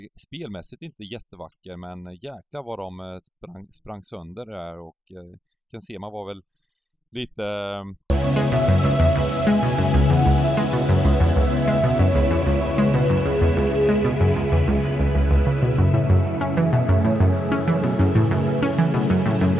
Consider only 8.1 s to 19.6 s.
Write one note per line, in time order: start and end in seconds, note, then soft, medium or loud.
8.10 15.74 C#2 medium
8.10 15.74 C#3 medium
8.10 15.74 B3 medium
8.10 15.74 E4 medium
8.10 8.48 C#5 medium
8.36 8.46 G#3 loud
8.52 8.62 B2 medium
8.52 9.49 E5 loud
8.68 8.78 F#2 loud
8.84 8.94 C#2 medium
9.00 9.09 E2 loud
9.15 9.25 C#2 loud
9.47 9.57 G#3 loud
9.47 10.10 G#5 loud
9.63 9.72 B2 medium
9.78 9.88 F#2 loud
9.94 10.04 C#2 loud
10.10 10.20 E2 loud
10.10 10.44 F#5 loud
10.26 10.36 C#2 medium
10.42 10.73 E5 medium
10.57 10.67 G#3 loud
10.73 10.83 B2 loud
10.89 10.99 F#2 loud
11.05 11.14 C#2 loud
11.20 11.30 E2 loud
11.36 11.46 C#2 medium
11.36 12.01 E5 loud
11.68 11.78 G#3 loud
11.83 11.93 B2 loud
11.99 12.09 F#2 loud
11.99 12.96 C#5 loud
12.15 12.25 C#2 medium
12.31 12.41 E2 loud
12.47 12.56 C#2 loud
12.78 12.88 G#3 medium
12.94 13.04 B2 loud
12.94 13.27 B4 medium
13.10 13.20 F#2 loud
13.26 13.36 C#2 loud
13.26 15.15 G#4 medium
13.41 13.51 E2 loud
13.57 13.67 C#2 loud
13.89 13.99 G#3 medium
14.04 14.14 B2 loud
14.20 14.30 F#2 loud
14.36 14.46 C#2 loud
14.52 14.62 E2 loud
14.68 14.78 C#2 loud
14.99 15.09 C#2 medium
15.15 15.30 C#2 medium
15.31 15.41 C#2 loud
15.47 15.57 C#3 medium
15.62 15.77 B2 medium
15.78 15.88 F#2 medium
15.78 19.60 F#2 medium
15.78 19.60 C#3 medium
15.78 19.60 A3 medium
15.78 19.60 E4 medium
15.78 19.60 G#4 medium
15.78 16.37 E5 loud
15.94 16.04 A2 loud
16.10 16.20 F#2 loud
16.41 16.51 C#4 medium
16.41 17.06 E5 loud
16.57 16.67 E3 loud
16.73 16.83 B2 loud
16.89 16.99 F#2 loud
17.04 17.14 A2 medium
17.04 18.01 C#5 loud
17.20 17.30 F#2 loud
17.52 17.62 C#4 medium
17.68 17.78 E3 loud
17.83 17.93 B2 medium
17.99 18.09 F#2 loud
17.99 19.60 B4 medium
18.15 18.25 A2 loud
18.31 18.41 F#2 loud
18.63 18.72 C#4 loud
18.78 18.88 E3 loud
18.94 19.04 B2 medium
19.10 19.20 F#2 loud
19.26 19.36 A2 loud
19.41 19.51 F#2 loud